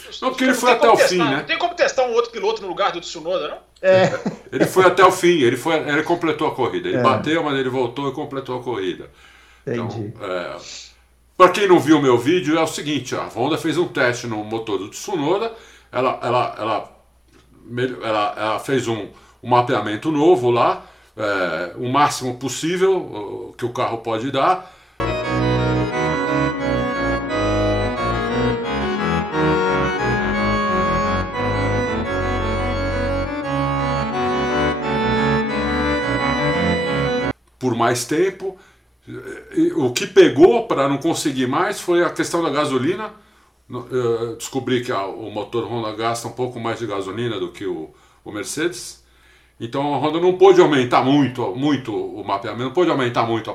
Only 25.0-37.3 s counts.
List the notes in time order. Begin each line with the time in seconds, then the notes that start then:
Already playing: A#1 A#2 E4
25.06 D#5
25.23 B1 B2 D#4 C#5
25.41 B4
25.57 A#4
25.75 G#4
25.91 D#2 D#3 F#4 B4
26.10 C#4
26.25 C#2 C#3 D#4
26.59 B1 B2 C#4 C#5
26.77 B3
26.93 A#1 A#2 C#4
27.29 G#1 G#2 D#4 B4
27.79 B3
27.95 A#1 A#2 A#3 C#5
28.13 G#4
28.28 B1 B2 A#4
28.63 C#2 C#3 G#3 G#4
28.80 F#4
28.97 E2 E3 G#4
29.31 D#2 D#3 F#3 A#4
29.65 C#2 C#3
29.82 F#4
29.97 B1 B2 G#3 G#4
30.17 F#1 F#2
30.33 G#1 G#2 C#5
30.66 F#1 F#2
30.81 E1 E2
31.00 F#1 F#2
31.33 G#1 G#2 B3 B4
31.52 C#4
31.70 B3
31.85 E1 E2 A3
32.04 F#1 F#2 C#4 C#5
32.21 B3
32.39 A3
32.57 B3
32.73 C#4
32.91 B3
33.07 C#4
33.25 D4
33.43 C#2 C#3 C#4 C#5
33.77 B3
33.94 A3
34.11 F#2 F#3 B3 F#4
34.29 C#2 C#3
34.47 D2 D3
34.81 C#2 C#3 A3 A4
34.98 B1 B2
35.14 C#2 C#3
35.48 D2 D3 G#3 B4
35.65 B3
35.83 D4
36.01 B1 B2 C#4
36.17 C#2 C#3 B3
36.35 D2 D3
36.51 F2 F3 A3
36.85 C#2 C#3 G#3
37.03 B3
37.19 B1 B2 C#4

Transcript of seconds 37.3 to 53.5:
por mais tempo. O que pegou para não conseguir mais foi a questão da gasolina. Eu descobri que a, o motor Honda gasta um pouco mais de gasolina do que o, o Mercedes. Então a Honda não pôde aumentar muito, muito o mapeamento, não pôde aumentar muito a